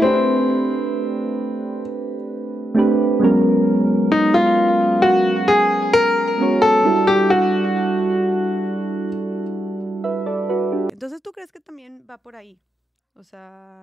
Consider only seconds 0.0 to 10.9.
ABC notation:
X:1
M:4/4
L:1/16
Q:1/4=66
K:Edor
V:1 name="Grand piano"
=C8 z8 | z2 ^D ^E3 F2 ^G2 ^A3 =A2 =G | F8 z8 |]
V:2 name="Synth keys"
[A,=CDGB]6- [A,CDGB] z4 z [A,CDGB]2 [F,^G,B,^C^A]2- | [F,^G,B,C^A]4- [F,G,B,CA] z6 z [G,B,CFc]2 [=G,DEF=A]2- | [G,DEFA]4- [G,DEFA] z6 z [Be] [Ad] [FB] [DG] |]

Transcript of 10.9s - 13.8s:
Entonces, ¿tú crees que también va por ahí? O sea.